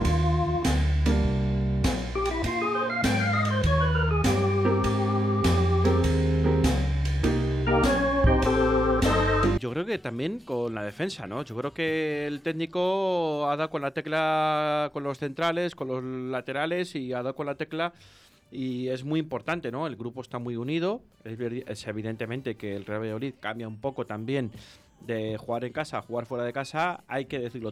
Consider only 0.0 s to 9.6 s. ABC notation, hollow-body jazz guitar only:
X:1
M:4/4
L:1/8
Q:"Swing" 1/4=100
K:Abmix
V:1 name="Hollow-body jazz guitar"
z3 [=G,B,=D]3 z2 | z6 z [C=GB]- | [C=GB]2 z [A,CGB]2 [A,CGB] z2 | [B,E=G] z6 [=G,=DF] |]